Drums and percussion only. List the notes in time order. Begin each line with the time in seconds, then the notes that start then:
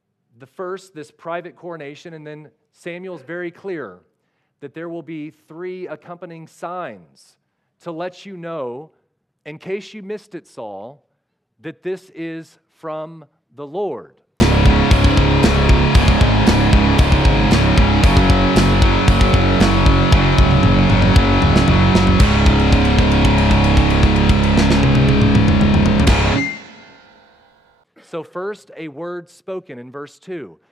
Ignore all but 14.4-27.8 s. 14.40 snare, open hi-hat
14.66 kick
14.91 kick, open hi-hat
15.04 kick
15.17 kick
15.43 snare, open hi-hat
15.69 kick
15.95 kick, open hi-hat
16.08 kick
16.21 kick
16.47 snare, open hi-hat
16.73 kick
16.98 kick, open hi-hat
17.12 kick
17.25 kick
17.51 snare, open hi-hat
17.78 kick
18.04 kick, open hi-hat
18.17 kick
18.30 kick
18.56 snare, open hi-hat
18.82 kick
19.08 kick, open hi-hat
19.21 kick
19.34 kick
19.60 snare, open hi-hat
19.86 kick
20.12 kick
20.38 kick
20.51 high tom
20.63 mid tom
20.90 mid tom
21.02 mid tom
21.16 kick
21.42 mid tom
21.56 snare
21.68 floor tom
21.95 snare
22.07 floor tom
22.20 kick, crash
22.46 kick, crash
22.59 crash
22.72 kick, crash
22.85 crash
22.98 kick, crash
23.11 crash
23.25 kick, crash
23.38 crash
23.51 kick, crash
23.64 crash
23.77 kick, crash
23.90 crash
24.03 kick, crash
24.16 crash
24.29 kick, crash
24.43 crash
24.58 snare
24.71 snare
24.83 high tom
24.95 high tom
25.09 high tom
25.21 mid tom
25.35 mid tom
25.48 mid tom
25.61 mid tom
25.74 mid tom
25.86 floor tom
26.00 floor tom
26.07 kick, snare, crash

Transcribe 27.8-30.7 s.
So, first, a word spoken in verse 2.